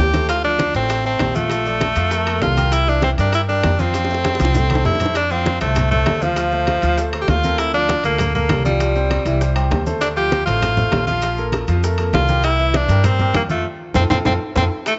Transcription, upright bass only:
0, 0, Header, 1, 2, 480
1, 0, Start_track
1, 0, Key_signature, -1, "major"
1, 0, Tempo, 303644
1, 463, Time_signature, 4, 2, 24, 8
1, 23687, End_track
2, 0, Start_track
2, 0, Title_t, "Upright bass"
2, 0, Program_c, 0, 32
2, 0, Note_on_c, 0, 38, 88
2, 1092, Note_off_c, 0, 38, 0
2, 1179, Note_on_c, 0, 33, 97
2, 1852, Note_off_c, 0, 33, 0
2, 1904, Note_on_c, 0, 34, 91
2, 3020, Note_off_c, 0, 34, 0
2, 3098, Note_on_c, 0, 41, 96
2, 3773, Note_off_c, 0, 41, 0
2, 3819, Note_on_c, 0, 36, 91
2, 4939, Note_off_c, 0, 36, 0
2, 5030, Note_on_c, 0, 43, 96
2, 5701, Note_off_c, 0, 43, 0
2, 5756, Note_on_c, 0, 41, 91
2, 6868, Note_off_c, 0, 41, 0
2, 6952, Note_on_c, 0, 36, 93
2, 7623, Note_off_c, 0, 36, 0
2, 7675, Note_on_c, 0, 41, 91
2, 8788, Note_off_c, 0, 41, 0
2, 8877, Note_on_c, 0, 36, 97
2, 9546, Note_off_c, 0, 36, 0
2, 9587, Note_on_c, 0, 38, 89
2, 10704, Note_off_c, 0, 38, 0
2, 10792, Note_on_c, 0, 38, 101
2, 11463, Note_off_c, 0, 38, 0
2, 11506, Note_on_c, 0, 38, 100
2, 12622, Note_off_c, 0, 38, 0
2, 12713, Note_on_c, 0, 38, 93
2, 13382, Note_off_c, 0, 38, 0
2, 13424, Note_on_c, 0, 36, 99
2, 14540, Note_off_c, 0, 36, 0
2, 14628, Note_on_c, 0, 36, 98
2, 15298, Note_off_c, 0, 36, 0
2, 15346, Note_on_c, 0, 38, 95
2, 16459, Note_off_c, 0, 38, 0
2, 16549, Note_on_c, 0, 33, 96
2, 17218, Note_off_c, 0, 33, 0
2, 17269, Note_on_c, 0, 34, 96
2, 18379, Note_off_c, 0, 34, 0
2, 18463, Note_on_c, 0, 41, 100
2, 19133, Note_off_c, 0, 41, 0
2, 19176, Note_on_c, 0, 36, 101
2, 20290, Note_off_c, 0, 36, 0
2, 20369, Note_on_c, 0, 43, 99
2, 21043, Note_off_c, 0, 43, 0
2, 21090, Note_on_c, 0, 41, 90
2, 21541, Note_off_c, 0, 41, 0
2, 22053, Note_on_c, 0, 41, 94
2, 22234, Note_off_c, 0, 41, 0
2, 22297, Note_on_c, 0, 41, 98
2, 22476, Note_off_c, 0, 41, 0
2, 22537, Note_on_c, 0, 41, 90
2, 22716, Note_off_c, 0, 41, 0
2, 23016, Note_on_c, 0, 41, 96
2, 23195, Note_off_c, 0, 41, 0
2, 23687, End_track
0, 0, End_of_file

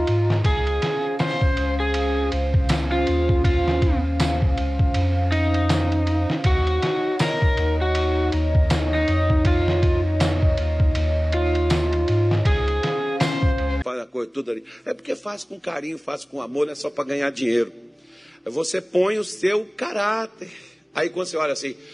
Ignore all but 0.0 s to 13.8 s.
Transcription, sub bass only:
0, 0, Header, 1, 2, 480
1, 0, Start_track
1, 0, Tempo, 750000
1, 291, Time_signature, 4, 2, 24, 8
1, 8847, End_track
2, 0, Start_track
2, 0, Title_t, "Sub bass"
2, 0, Program_c, 0, 38
2, 52, Note_on_c, 0, 44, 96
2, 268, Note_off_c, 0, 44, 0
2, 287, Note_on_c, 0, 37, 94
2, 505, Note_off_c, 0, 37, 0
2, 1008, Note_on_c, 0, 37, 79
2, 1471, Note_off_c, 0, 37, 0
2, 1488, Note_on_c, 0, 37, 99
2, 1951, Note_off_c, 0, 37, 0
2, 1972, Note_on_c, 0, 39, 96
2, 2912, Note_off_c, 0, 39, 0
2, 2932, Note_on_c, 0, 37, 73
2, 3148, Note_off_c, 0, 37, 0
2, 3169, Note_on_c, 0, 41, 104
2, 4004, Note_off_c, 0, 41, 0
2, 4129, Note_on_c, 0, 39, 93
2, 4346, Note_off_c, 0, 39, 0
2, 4851, Note_on_c, 0, 39, 82
2, 5312, Note_off_c, 0, 39, 0
2, 5332, Note_on_c, 0, 39, 93
2, 5793, Note_off_c, 0, 39, 0
2, 5811, Note_on_c, 0, 41, 96
2, 6752, Note_off_c, 0, 41, 0
2, 6774, Note_on_c, 0, 39, 77
2, 6989, Note_off_c, 0, 39, 0
2, 7013, Note_on_c, 0, 39, 109
2, 7713, Note_off_c, 0, 39, 0
2, 7736, Note_on_c, 0, 44, 102
2, 7950, Note_off_c, 0, 44, 0
2, 7973, Note_on_c, 0, 37, 94
2, 8188, Note_off_c, 0, 37, 0
2, 8696, Note_on_c, 0, 37, 78
2, 8847, Note_off_c, 0, 37, 0
2, 8847, End_track
0, 0, End_of_file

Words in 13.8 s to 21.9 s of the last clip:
faz a coisa toda ali. É porque faz com carinho, faz com amor, não é só para ganhar dinheiro. Você põe o seu caráter. Aí quando você olha assim,